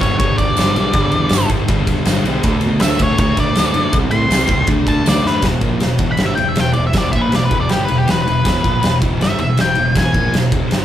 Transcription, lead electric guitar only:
0.01 0.17 C#5 loud
0.19 0.38 C#5 loud
0.38 1.47 D5 loud
2.81 2.99 E5 loud
3.03 3.18 C#5 loud
3.20 3.37 C#5 loud
3.40 3.93 D5 loud
4.11 4.66 C6 loud
4.88 5.06 A5 loud
5.09 5.27 D5 loud
5.27 5.44 B4 loud
6.12 6.21 B5 loud
6.26 6.35 E5 loud
6.35 6.49 G5 medium
6.49 6.60 E5 medium
6.60 6.71 G5 medium
6.73 6.84 D5 medium
6.87 6.97 E5 medium
6.98 7.12 D5 medium
7.12 7.22 E5 loud
7.22 7.33 B4 medium
7.35 7.45 D5 medium
7.45 7.57 B4 medium
7.61 7.71 D5 medium
7.70 7.82 G4 medium
7.84 7.96 B4 medium
7.98 8.09 G4 medium
8.10 8.21 B4 medium
8.22 8.95 B4 medium
9.22 9.39 E5 loud
9.40 9.58 E5 loud
9.61 9.97 G5 medium
9.98 10.34 G#5 loud

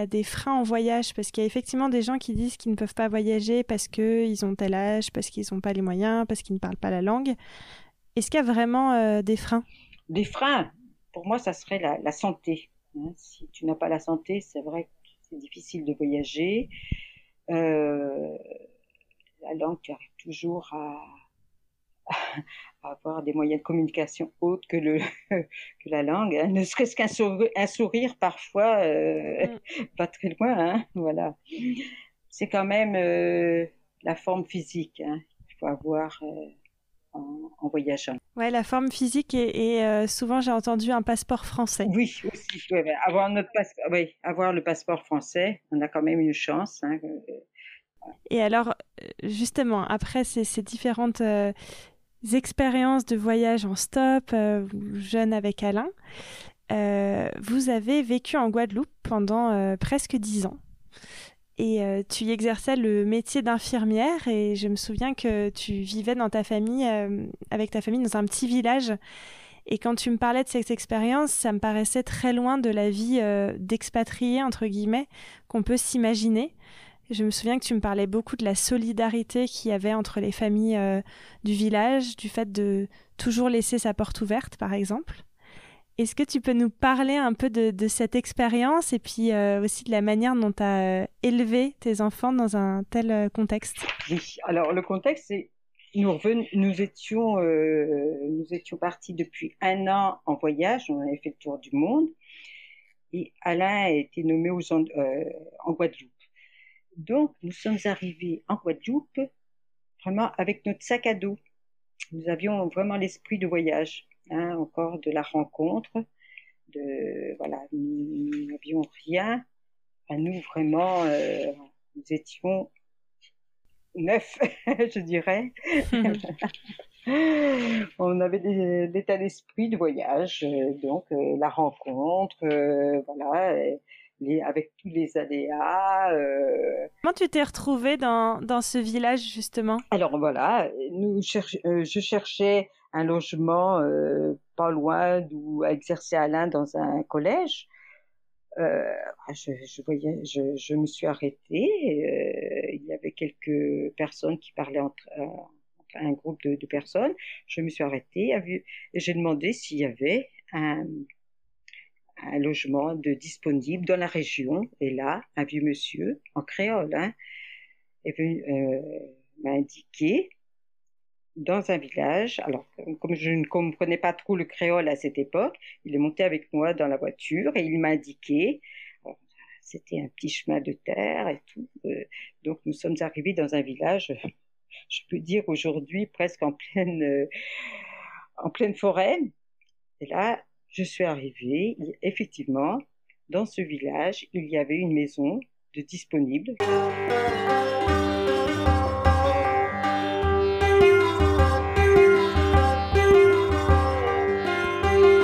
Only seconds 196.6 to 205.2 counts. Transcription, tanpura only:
196.60 198.52 G2 medium
196.60 196.72 D3 medium
196.60 197.33 G3 medium
196.72 199.10 D3 medium
197.33 197.92 G3 medium
197.92 199.71 G3 medium
198.52 200.90 G2 medium
199.11 201.48 D3 medium
199.71 200.30 G3 medium
200.30 202.05 G3 medium
200.90 203.22 G2 medium
201.48 203.69 D3 medium
202.05 202.64 G3 medium
202.64 204.27 G3 medium
203.22 205.23 G2 medium
203.69 205.23 D3 medium
204.27 204.85 G3 medium
204.85 205.23 G3 medium

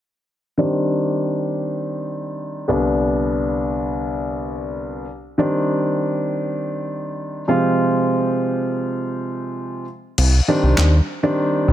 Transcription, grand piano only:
0.58 2.64 D#3 medium
0.58 2.64 G3 medium
0.58 2.64 C4 medium
0.58 2.64 D4 medium
2.68 5.04 C2 medium
2.68 5.04 D3 medium
2.68 5.04 G3 medium
2.68 5.04 B3 medium
2.68 5.04 D4 medium
5.38 7.44 D#3 medium
5.38 7.44 G3 medium
5.38 7.44 C4 medium
5.38 7.45 D4 medium
7.48 9.84 C3 medium
7.48 9.84 F3 medium
7.48 9.84 G#3 medium
7.48 9.84 C4 medium
7.48 9.84 F4 medium
10.48 10.93 D#3 medium
10.48 10.93 G3 medium
10.48 10.93 C4 medium
10.48 10.93 D4 medium
11.23 11.68 D#3 medium
11.23 11.68 G3 medium
11.23 11.68 C4 medium
11.23 11.68 D4 medium

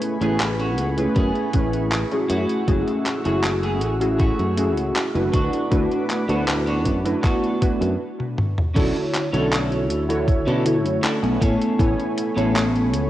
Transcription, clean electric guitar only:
0.21 0.40 B3 medium
0.21 0.40 C#4 medium
0.21 0.41 G#4 medium
0.58 0.87 B3 medium
0.58 0.88 C#4 medium
0.58 0.88 F#4 medium
1.15 1.82 B3 medium
1.15 1.83 C#4 medium
1.15 1.83 G#4 medium
2.28 3.05 A3 medium
2.28 3.06 E4 medium
2.28 3.06 F#4 loud
3.24 3.43 A3 medium
3.24 3.44 E4 medium
3.24 3.44 F#4 loud
3.63 3.91 A3 medium
3.63 3.92 E4 medium
3.63 3.92 G#4 medium
4.18 4.86 A3 medium
4.18 4.86 E4 medium
4.18 4.87 F#4 medium
5.32 6.09 B3 medium
5.32 6.09 D4 medium
5.32 6.10 F#4 loud
6.28 6.47 B3 medium
6.28 6.48 D4 medium
6.28 6.48 F#4 loud
6.66 6.95 B3 medium
6.66 6.95 D4 medium
6.66 6.96 F#4 medium
7.22 7.90 B3 medium
7.22 7.90 D4 medium
7.22 7.91 F#4 medium
8.74 8.95 C#4 loud
8.74 8.95 D4 loud
8.74 8.95 E4 loud
8.74 8.96 A4 loud
9.13 muted clean electric guitar stroke soft
9.32 9.89 C#4 medium
9.32 9.89 D4 medium
9.32 9.90 E4 medium
9.32 9.90 A4 medium
10.46 10.65 C#4 loud
10.46 10.65 D4 loud
10.46 10.66 E4 loud
10.46 10.66 A4 loud
10.85 muted clean electric guitar stroke soft
11.03 11.40 C#4 medium
11.03 11.41 D4 medium
11.03 11.42 E4 medium
11.03 11.41 A4 loud
11.40 12.02 B3 medium
11.40 12.03 C#4 medium
11.40 12.03 G#4 medium
11.40 12.03 A4 loud
12.17 muted clean electric guitar stroke soft
12.36 12.93 B3 medium
12.36 12.93 C#4 medium
12.36 12.93 G#4 medium
12.36 12.94 A4 loud

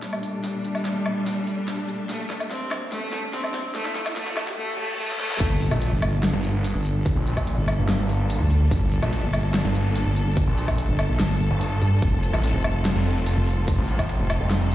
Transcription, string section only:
0.00 4.54 A#2 medium
0.00 4.53 G3 medium
0.00 4.54 A3 medium
0.00 4.54 D4 medium
5.40 11.98 G3 medium
5.40 11.98 A#3 medium
5.40 11.98 D4 medium
5.40 14.74 A4 medium
12.02 14.74 G3 medium
12.02 14.74 C4 medium
12.02 14.74 F4 medium

